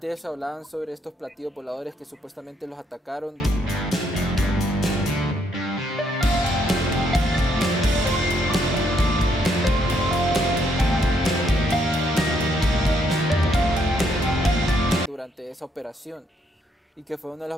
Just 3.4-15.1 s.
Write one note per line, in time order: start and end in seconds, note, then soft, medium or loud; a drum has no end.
3.45 3.67 G1 medium
3.45 3.63 G2 medium
3.45 kick medium
3.45 closed hi-hat medium
3.67 3.89 G1 medium
3.67 3.90 G2 medium
3.67 closed hi-hat medium
3.91 muted overdriven electric guitar stroke medium
3.91 muted fingered electric bass stroke soft
3.91 snare medium
3.91 closed hi-hat medium
4.15 4.37 F1 medium
4.15 4.37 F2 medium
4.15 closed hi-hat medium
4.37 5.03 G1 medium
4.37 5.06 G2 medium
4.37 kick loud
4.37 closed hi-hat medium
4.61 closed hi-hat medium
4.83 snare loud
4.83 closed hi-hat medium
5.06 5.29 D2 medium
5.06 5.29 D3 medium
5.06 closed hi-hat medium
5.30 5.48 G2 medium
5.54 5.76 G2 medium
5.77 6.22 C3 medium
5.99 6.22 D5 medium
6.21 6.67 F1 medium
6.21 6.68 F3 medium
6.21 6.69 A3 medium
6.21 6.44 F5 loud
6.21 kick loud
6.21 crash loud
6.21 crash medium
6.25 6.69 C4 medium
6.25 6.71 F4 medium
6.44 7.13 G5 medium
6.44 crash medium
6.68 6.91 F1 medium
6.68 7.14 F3 medium
6.68 6.93 A3 medium
6.68 6.91 C4 medium
6.68 6.90 F4 medium
6.68 snare loud
6.68 crash medium
6.91 7.14 F1 medium
6.91 7.15 A3 medium
6.91 7.15 C4 medium
6.91 7.17 F4 medium
6.91 crash medium
7.13 7.36 D#2 medium
7.13 7.59 F3 medium
7.13 7.60 A3 loud
7.13 7.61 C4 medium
7.13 7.37 F5 loud
7.13 kick loud
7.13 crash medium
7.17 7.62 F4 loud
7.34 8.05 D5 loud
7.34 kick medium
7.39 7.60 F1 medium
7.39 crash medium
7.59 7.82 F2 medium
7.59 7.85 F3 medium
7.59 7.84 A3 medium
7.59 7.82 C4 medium
7.59 7.81 F4 medium
7.59 snare loud
7.59 crash medium
7.81 8.04 F1 medium
7.81 8.06 F3 medium
7.81 8.06 A3 medium
7.81 8.07 D4 medium
7.81 8.09 F4 medium
7.81 kick loud
7.81 crash loud
8.05 8.49 F1 loud
8.05 8.51 F3 medium
8.05 8.53 A3 medium
8.05 8.53 D4 loud
8.05 8.50 C5 medium
8.05 crash medium
8.09 8.55 F4 medium
8.30 crash medium
8.50 8.73 F1 loud
8.50 8.96 F3 medium
8.50 8.76 A3 medium
8.50 8.75 D4 medium
8.50 8.71 D5 medium
8.50 crash medium
8.54 8.73 F4 medium
8.54 snare loud
8.72 8.97 F1 medium
8.72 8.99 F4 medium
8.72 9.64 D5 loud
8.76 8.98 A3 medium
8.76 8.98 D4 medium
8.76 crash medium
8.97 9.20 D#2 loud
8.97 9.42 F3 medium
8.97 9.43 A3 loud
8.97 9.44 D4 loud
8.97 9.45 F4 loud
8.97 kick loud
8.97 crash medium
9.21 9.43 F1 medium
9.21 kick medium
9.21 crash medium
9.43 9.66 F2 medium
9.43 9.64 F3 medium
9.43 9.65 A3 medium
9.43 9.66 D4 medium
9.43 9.63 F4 medium
9.43 snare loud
9.43 crash medium
9.64 9.88 F1 medium
9.64 9.86 F3 medium
9.64 9.88 A3 medium
9.64 9.90 C4 medium
9.64 9.90 F4 medium
9.64 10.12 C5 medium
9.64 kick loud
9.64 crash medium
9.87 10.34 F1 loud
9.87 10.32 F3 loud
9.87 10.33 A3 medium
9.87 10.35 C4 loud
9.87 10.36 F4 loud
9.87 crash medium
10.11 10.76 F5 loud
10.11 crash medium
10.33 10.57 F1 medium
10.33 10.78 F3 medium
10.33 10.59 A3 medium
10.33 10.58 C4 medium
10.33 10.55 F4 medium
10.33 snare loud
10.33 crash medium
10.56 10.80 F1 medium
10.56 10.79 A3 medium
10.56 10.82 C4 medium
10.56 10.81 F4 medium
10.56 crash medium
10.79 11.02 D#2 loud
10.79 11.23 F3 medium
10.79 11.24 A3 loud
10.79 11.26 C4 loud
10.79 11.26 F4 loud
10.79 11.44 G5 medium
10.79 kick loud
10.79 crash medium
11.02 11.25 F1 medium
11.02 kick medium
11.02 crash medium
11.24 11.48 F2 medium
11.24 11.46 F3 medium
11.24 11.47 A3 medium
11.24 11.50 C4 medium
11.24 11.48 F4 medium
11.24 snare loud
11.24 crash medium
11.49 11.71 D#2 medium
11.49 11.68 D#3 medium
11.49 11.70 A#3 medium
11.49 11.70 D#4 medium
11.49 11.72 G4 loud
11.49 kick loud
11.49 crash medium
11.69 12.15 D#2 loud
11.69 12.16 D#3 medium
11.69 12.16 A#3 medium
11.69 12.18 D#4 loud
11.69 12.18 G4 loud
11.69 12.19 F5 loud
11.69 crash medium
11.93 crash medium
12.16 12.39 D#2 medium
12.16 12.59 D#3 medium
12.16 12.39 A#3 medium
12.16 12.38 D#4 medium
12.16 12.36 G4 medium
12.16 13.29 D#5 medium
12.16 snare loud
12.16 crash medium
12.37 12.62 D#2 medium
12.37 12.60 A#3 medium
12.37 12.61 D#4 medium
12.37 12.62 G4 medium
12.37 crash medium
12.61 12.85 C2 medium
12.61 13.06 D#3 medium
12.61 13.07 A#3 medium
12.61 13.08 D#4 loud
12.61 13.09 G4 loud
12.61 kick loud
12.61 crash medium
12.85 13.07 D#2 medium
12.85 kick medium
12.85 crash medium
13.07 13.50 D#3 medium
13.07 13.29 D#3 medium
13.07 13.32 A#3 medium
13.07 13.31 D#4 medium
13.07 13.28 G4 medium
13.07 snare medium
13.30 13.53 D#2 medium
13.30 13.51 A#3 medium
13.30 13.53 D#4 medium
13.30 13.52 G4 medium
13.30 13.54 D5 medium
13.30 mid tom loud
13.43 floor tom medium
13.50 13.98 F1 loud
13.50 13.97 F3 medium
13.50 13.98 A3 loud
13.50 13.98 C4 medium
13.50 14.00 F4 loud
13.50 kick loud
13.50 crash medium
13.55 13.76 F5 loud
13.76 14.44 G5 loud
13.76 crash medium
13.97 14.22 F1 medium
13.97 14.42 F3 medium
13.97 14.23 A3 medium
13.97 14.21 C4 medium
13.97 14.20 F4 medium
13.97 snare loud
13.97 crash medium
14.21 14.45 F1 medium
14.21 14.44 A3 medium
14.21 14.44 C4 medium
14.21 14.45 F4 medium
14.21 crash medium
14.43 14.67 D#2 medium
14.43 14.89 F3 loud
14.43 14.90 A3 medium
14.43 14.90 C4 loud
14.43 14.92 F4 loud
14.43 14.69 F5 loud
14.43 kick loud
14.43 crash medium
14.68 14.90 F1 medium
14.68 15.06 D5 medium
14.68 kick medium
14.68 crash medium
14.89 15.06 F2 medium
14.89 15.06 F3 medium
14.89 15.06 A3 medium
14.89 15.06 C4 medium
14.89 15.06 F4 medium
14.89 snare loud
14.89 crash medium